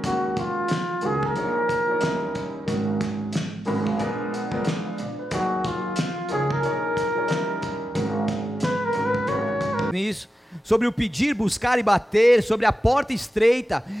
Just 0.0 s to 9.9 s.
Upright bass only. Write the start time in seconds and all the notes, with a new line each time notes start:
0.04 D#2
1.03 C#2
1.36 A#1
2.02 D#2
2.68 G#1
3.68 G#1
4.01 A#1
5.00 A#1
5.31 D#2
6.32 C#2
6.64 A#1
7.30 D#2
7.95 G#1
8.95 G#1
9.28 G#1
9.48 G#1
9.61 G#2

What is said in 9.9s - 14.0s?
nisso sobre o pedir, buscar e bater, sobre a porta estreita